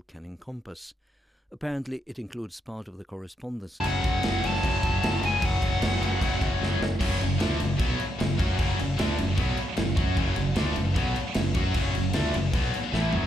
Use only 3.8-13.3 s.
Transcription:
<<
  \new Staff \with { instrumentName = "Lead electric guitar" } { \time 4/4 \key fis \minor \tempo 4 = 152 fis''4. a''2 gis''8 | fis''2. r4 | r1 | r1 |
r1 | r1 | }
  \new Staff \with { instrumentName = "Distorted electric guitar" } { \clef bass \time 4/4 \key fis \minor <fis, cis fis>2 <fis, cis fis>8 <fis, cis fis>4 <fis, cis fis>8~ | <fis, cis fis>2 <fis, cis fis>8 <fis, cis fis>4 r8 | <fis, cis fis>8 <fis, cis>8 <d a d'>8 <fis, cis>8 <b, fis b>8 r8 <fis, cis>8 <fis cis' fis'>8 | <fis, cis fis>8 <fis, cis>8 <d a d'>8 <fis, cis>8 <b, fis b>8 r8 <fis, cis>8 <fis cis' fis'>8 |
<fis, cis fis>8 <fis, cis>8 <d a d'>8 <fis, cis>8 <b, fis b>8 r8 <fis, cis>8 <fis cis' fis'>8 | <fis, cis fis>8 <fis, cis>8 <d a d'>8 <fis, cis>8 <b, fis b>8 r8 <a, e a>8 <fis, cis fis>8 | }
  \new Staff \with { instrumentName = "Distorted electric guitar" } { \clef bass \time 4/4 \key fis \minor <fis, cis fis>2. <fis, cis fis>8 <fis, cis fis>8~ | <fis, cis fis>2. <fis, cis fis>8 r8 | <fis, cis fis>8 <fis, cis>8 <d a d'>8 <fis, cis>8 <b, fis b>8 r8 <fis, cis>8 <fis cis' fis'>8 | <fis, cis fis>8 <fis, cis>8 <d a d'>8 <fis, cis>8 <b, fis b>8 r8 <fis, cis>8 <fis cis' fis'>8 |
<fis, cis fis>8 <fis, cis>8 <d a d'>8 <fis, cis>8 <b, fis b>8 r8 <fis, cis>8 <fis cis' fis'>8 | <fis, cis fis>8 <fis, cis>8 <d a d'>8 <fis, cis>8 <b, fis b>8 r8 <a, e a>8 <fis, cis fis>8 | }
  \new Staff \with { instrumentName = "Distorted electric guitar" } { \clef bass \time 4/4 \key fis \minor <fis, cis fis>4. <fis, cis fis>2 <fis, cis fis>8~ | <fis, cis fis>4. <fis, cis fis>2 r8 | <fis, cis fis>8 <fis, cis>8 <d a d'>8 <fis, cis>8 <b, fis b>8 r8 <fis, cis>8 <fis cis' fis'>8 | <fis, cis fis>8 <fis, cis>8 <d a d'>8 <fis, cis>8 <b, fis b>8 r8 <fis, cis>8 <fis cis' fis'>8 |
<fis, cis fis>8 <fis, cis>8 <d a d'>8 <fis, cis>8 <b, fis b>8 r8 <fis, cis>8 <fis cis' fis'>8 | <fis, cis fis>8 <fis, cis>8 <d a d'>8 <fis, cis>8 <b, fis b>8 r8 <a, e a>8 <fis, cis fis>8 | }
  \new Staff \with { instrumentName = "Fingered electric bass" } { \clef bass \time 4/4 \key fis \minor fis,,8 fis,,8 fis,,8 fis,,8 fis,,8 fis,,8 fis,,8 fis,,8 | fis,,8 fis,,8 fis,,8 fis,,8 fis,,8 fis,,8 fis,,8 fis,,8 | fis,,8 fis,,8 d,8 fis,,8 b,,8 r8 fis,,8 fis,8 | fis,,8 fis,,8 d,8 fis,,8 b,,8 r8 fis,,8 fis,8 |
fis,,8 fis,,8 d,8 fis,,8 b,,8 r8 fis,,8 fis,8 | fis,,8 fis,,8 d,8 fis,,8 b,,8 r8 a,,8 fis,,8 | }
  \new DrumStaff \with { instrumentName = "Drums" } \drummode { \time 4/4 cymc8 <cymc bd>8 <cymc sn>8 cymc16 sn16 <cymc bd>8 <cymc bd>8 <cymc sn>8 cymc8 | <cymc bd>8 <cymc bd>8 <cymc sn>8 cymc8 <cymc bd>8 <cymc bd>8 sn8 sn8 | <cymc bd>8 cymc8 <cymc sn>8 cymc8 <cymc bd>8 cymc8 <cymc sn>8 <cymc bd>8 | <cymc bd>8 cymc8 <cymc sn>8 cymc8 <cymc bd>8 cymc8 <cymc sn>8 <cymc bd>8 |
<cymc bd>8 cymc8 <cymc sn>8 cymc8 <cymc bd>8 cymc8 <cymc sn>8 <cymc bd>8 | <cymc bd>8 cymc8 <cymc sn>8 cymc8 <cymc bd>8 cymc8 sn8 tomfh8 | }
>>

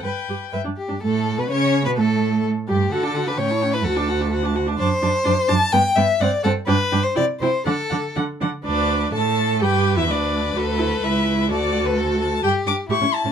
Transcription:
<<
  \new Staff \with { instrumentName = "Violin" } { \time 2/4 \key g \major \tempo 4 = 127 g''4 r4 | \key d \major a'8. b'16 cis''8. b'16 | a'4 r8 g'8 | fis''16 a''16 fis''16 a''16 g''16 a''16 g''16 a''16 |
fis''16 a''16 fis''16 a''16 fis''16 a''16 fis''16 a''16 | \key d \mixolydian a''8 a''8 a''8 a''8 | g''8 g''8 fis''8 fis''8 | g''8 g''8 g''8 g''8 |
fis''8 fis''8 fis''8 fis''8 | d''4 a''4 | g''8. e''16 d''4 | a'4 e''4 |
d''8. b'16 a'8 a''8 | \key g \lydian g''8 d'''8 cis'''8 a''8 | }
  \new Staff \with { instrumentName = "Violin" } { \time 2/4 \key g \major b'4 e''8 g'8 | \key d \major a'8. b'16 cis''8. b'16 | a'4 r8 g'8 | a'8. b'16 cis''8. b'16 |
a'4 r4 | \key d \mixolydian c''4. a''8 | g''8 e''8 d''8 a'8 | b'8. c''16 d''8 c''8 |
a'4 r4 | b'4 a'4 | b'4 b'4~ | b'2 |
a'2 | \key g \lydian g'4 e'4 | }
  \new Staff \with { instrumentName = "Viola" } { \time 2/4 \key g \major b'16 r16 g'16 r16 b'16 d'16 r16 d'16 | \key d \major a8. b16 cis'8. b16 | a4 r8 g8 | fis'16 d'16 fis'16 d'16 cis'16 e'16 cis'16 e'16 |
fis'16 d'16 fis'16 d'16 fis'16 d'16 fis'16 d'16 | \key d \mixolydian d'8 d'8 d'8 d'8 | b8 b8 c'8 c'8 | d'8 d'8 e'8 e'8 |
d'8 d'8 d'8 d'8 | d'4 a'4 | g'8. e'16 d'4 | fis'8 e'8 e'4 |
fis'4 fis'4 | \key g \lydian g'16 r16 d'16 r16 g'16 cis'16 r16 cis'16 | }
  \new Staff \with { instrumentName = "Cello" } { \clef bass \time 2/4 \key g \major g,16 r16 g,16 r16 g,16 g,16 r16 g,16 | \key d \major a,8. b,16 cis8. b,16 | a,4 r8 g,8 | d4 a,4 |
d,2 | \key d \mixolydian fis,8 fis,8 fis,8 fis,8 | g,8 g,8 g,8 g,8 | g,8 g,8 c8 c8 |
d8 d8 d8 d8 | d,4 a,4 | g,8. e,16 d,4 | d,4 cis,4 |
d,2 | \key g \lydian g,16 r16 g,16 r16 a,16 a,16 r16 a,16 | }
>>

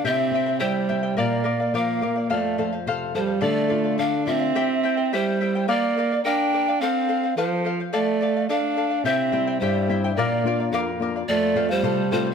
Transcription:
<<
  \new Staff \with { instrumentName = "Charango" } { \time 2/4 \key c \mixolydian \tempo 4 = 107 <e' g' c'' e'' g''>8 <e' c'' e'' g''>16 <e' c'' g''>16 <e' g' c'' e'' g''>8 <e' c'' e'' g''>16 <e' c'' g''>16 | <bes' d'' f''>8 <bes' d'' f''>16 <d'' f''>16 <bes' d'' f''>8 <bes' d'' f''>16 <d'' f''>16 | <a' c'' f''>8 <a' c'' f''>16 <c'' f''>16 <a' c'' f''>8 <a' c'' f''>16 <c'' f''>16 | <a' d'' f''>8 <a' d'' f''>16 <d'' f''>16 <a' d'' f''>8 <a' d'' f''>16 <d'' f''>16 |
<e' g' c'' e'' g''>8 <e' c'' e'' g''>16 <e' c'' g''>16 <e' g' c'' e'' g''>8 <e' c'' e'' g''>16 <e' c'' g''>16 | <bes' d'' f''>8 <bes' d'' f''>16 <d'' f''>16 <bes' d'' f''>8 <bes' d'' f''>16 <d'' f''>16 | <a' c'' f''>8 <a' c'' f''>16 <c'' f''>16 <a' c'' f''>8 <a' c'' f''>16 <c'' f''>16 | <a' d'' f''>8 <a' d'' f''>16 <d'' f''>16 <a' d'' f''>8 <a' d'' f''>16 <d'' f''>16 |
<e' g' c'' e'' g''>8 <e' c'' e'' g''>16 <e' c'' g''>16 <e' g' c'' e'' g''>8 <e' c'' e'' g''>16 <e' c'' g''>16 | <bes' d'' f''>8 <bes' d'' f''>16 <d'' f''>16 <bes' d'' f''>8 <bes' d'' f''>16 <d'' f''>16 | <a' c'' f''>8 <a' c'' f''>16 <c'' f''>16 <a' c'' f''>8 <a' c'' f''>16 <c'' f''>16 | }
  \new Staff \with { instrumentName = "Pan flute" } { \time 2/4 \key c \mixolydian e''4 c''4 | d''4 f''4 | d''8. r8. c''8 | d''4 f''8 e''8~ |
e''4 c''4 | d''4 g''4 | f''4 c''4 | d''4 f''4 |
e''4 c''4 | d''4 f''8 r8 | d''8. c''8. c''8 | }
  \new Staff \with { instrumentName = "Alto saxophone" } { \time 2/4 \key c \mixolydian c'4 g4 | bes4 bes4 | a8. r8. g8 | a4 d'8 c'8~ |
c'4 g4 | bes4 d'4 | c'4 f4 | a4 d'4 |
c'4 g4 | bes4 bes8 r8 | a8. g8. g8 | }
  \new Staff \with { instrumentName = "Nylon-string guitar" } { \time 2/4 \key c \mixolydian c8 c'8 g8 c'8 | bes,8 bes8 f8 bes8 | f,8 f8 c8 f8 | d8 f'8 a8 f'8 |
r2 | r2 | r2 | r2 |
c8 <g c' e'>8 g,8 <g c' e'>8 | bes,8 <bes d' f'>8 f,8 <bes d' f'>8 | f,8 <a c' f'>8 c8 <a c' f'>8 | }
>>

